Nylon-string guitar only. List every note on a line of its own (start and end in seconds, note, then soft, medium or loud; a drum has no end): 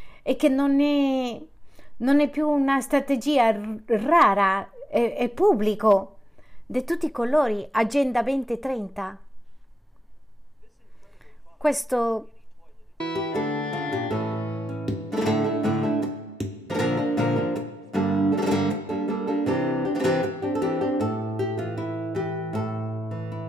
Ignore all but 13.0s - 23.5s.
13.00 13.34 E3 medium
13.00 13.34 E4 medium
13.15 13.34 G4 medium
13.34 13.91 D3 medium
13.34 13.73 A3 medium
13.34 13.92 A4 loud
13.73 13.92 C#3 medium
13.73 14.11 F4 medium
13.92 14.10 A#2 medium
13.92 14.11 G4 medium
14.10 14.85 A2 medium
14.10 15.12 E3 medium
14.10 14.68 C#4 soft
14.10 14.86 E4 medium
14.10 14.87 A4 medium
14.69 14.85 C#4 medium
14.88 muted nylon-string guitar stroke medium
15.12 15.15 D3 soft
15.12 15.16 A3 medium
15.12 15.16 D4 medium
15.12 15.16 E4 medium
15.12 15.16 A4 medium
15.16 15.20 D3 medium
15.16 15.20 A3 medium
15.16 15.20 D4 medium
15.16 15.21 E4 medium
15.16 15.21 A4 medium
15.21 15.25 D3 medium
15.21 15.25 A3 medium
15.21 15.25 D4 medium
15.21 15.25 E4 medium
15.21 15.25 A4 medium
15.25 15.44 A2 medium
15.25 15.44 D3 medium
15.25 15.44 A3 medium
15.25 15.44 D4 medium
15.25 15.44 E4 medium
15.25 15.43 A4 loud
15.44 15.63 A3 soft
15.44 15.64 D4 soft
15.44 15.64 E4 medium
15.44 15.63 A4 medium
15.63 15.82 A2 medium
15.63 15.82 D3 medium
15.63 15.83 A3 medium
15.63 15.83 D4 medium
15.63 15.83 E4 medium
15.63 15.82 A4 medium
15.83 16.02 A3 soft
15.83 16.02 D4 soft
15.83 16.02 E4 medium
15.83 16.01 A4 medium
16.02 muted nylon-string guitar stroke medium
16.40 muted nylon-string guitar stroke medium
16.70 16.73 D3 medium
16.70 16.73 F3 medium
16.70 16.74 A#3 medium
16.70 16.74 D4 medium
16.70 16.74 A#4 medium
16.74 16.78 D3 medium
16.74 16.78 F3 medium
16.74 16.78 A#3 medium
16.74 16.78 D4 medium
16.74 16.79 A#4 medium
16.79 16.97 A#2 medium
16.79 16.97 D3 medium
16.79 16.97 F3 medium
16.79 16.97 A#3 medium
16.79 16.97 D4 medium
16.79 16.96 A#4 medium
16.97 17.17 F3 soft
16.97 17.17 A#3 medium
16.97 17.17 D4 medium
16.97 17.16 A#4 medium
17.17 17.36 A#2 medium
17.17 17.36 D3 medium
17.17 17.36 F3 medium
17.17 17.36 A#3 medium
17.17 17.36 D4 medium
17.17 17.35 A#4 loud
17.36 17.55 F3 soft
17.36 17.55 A#3 soft
17.36 17.55 D4 medium
17.36 17.55 A#4 medium
17.56 muted nylon-string guitar stroke medium
17.93 18.31 G2 medium
17.93 18.31 D3 medium
17.93 18.32 G3 medium
17.93 18.32 A#3 medium
17.93 18.32 D4 medium
17.93 18.31 A4 medium
18.32 18.37 G3 soft
18.32 18.37 A#3 medium
18.32 18.37 D4 medium
18.32 18.37 A4 medium
18.37 18.41 D3 medium
18.37 18.41 G3 medium
18.37 18.41 A#3 medium
18.37 18.42 D4 medium
18.37 18.42 A4 medium
18.42 18.45 D3 medium
18.42 18.46 G3 medium
18.42 18.46 A#3 medium
18.42 18.46 D4 medium
18.42 18.46 A4 medium
18.46 18.50 D3 medium
18.46 18.50 G3 medium
18.46 18.50 A#3 medium
18.46 18.51 D4 medium
18.46 18.51 A4 medium
18.51 18.69 G2 medium
18.51 18.69 D3 medium
18.51 18.70 G3 loud
18.51 18.70 A#3 loud
18.51 18.70 D4 loud
18.51 18.70 A4 medium
18.70 muted nylon-string guitar stroke medium
18.89 19.07 G3 medium
18.89 19.07 A#3 medium
18.89 19.08 D4 medium
18.89 19.08 A4 medium
19.08 19.27 G3 medium
19.08 19.27 A#3 medium
19.08 19.27 D4 medium
19.08 19.26 A4 medium
19.27 19.47 G3 soft
19.27 19.47 A#3 medium
19.27 19.46 D4 medium
19.27 19.46 A4 medium
19.46 19.84 C3 medium
19.46 19.84 E3 medium
19.46 19.85 C4 medium
19.46 19.85 D4 medium
19.46 19.84 G4 medium
19.85 19.94 C4 soft
19.85 19.94 D4 medium
19.85 19.95 G4 medium
19.95 19.98 E3 medium
19.95 19.99 C4 medium
19.95 19.99 D4 medium
19.95 19.99 G4 medium
19.99 20.03 E3 medium
19.99 20.03 C4 medium
19.99 20.04 D4 medium
19.99 20.04 G4 medium
20.04 20.22 C3 medium
20.04 20.22 E3 medium
20.04 20.23 C4 loud
20.04 20.23 D4 medium
20.04 20.23 G4 loud
20.23 muted nylon-string guitar stroke medium
20.42 20.61 C4 soft
20.42 20.61 D4 medium
20.42 20.55 G4 medium
20.55 20.81 A4 medium
20.61 20.80 E3 medium
20.61 20.80 C4 medium
20.61 20.81 D4 medium
20.61 20.80 G4 loud
20.81 21.00 C4 soft
20.81 21.00 D4 medium
20.81 20.99 G4 medium
21.00 22.51 A2 medium
21.00 21.77 A4 loud
21.39 21.58 G4 loud
21.57 22.13 E3 medium
21.57 21.77 F4 medium
21.77 22.16 E4 medium
22.15 22.51 E3 medium
22.15 22.92 G4 loud
22.53 23.49 A2 medium
22.53 23.31 A4 medium
23.11 23.49 E3 medium
23.32 23.49 E4 medium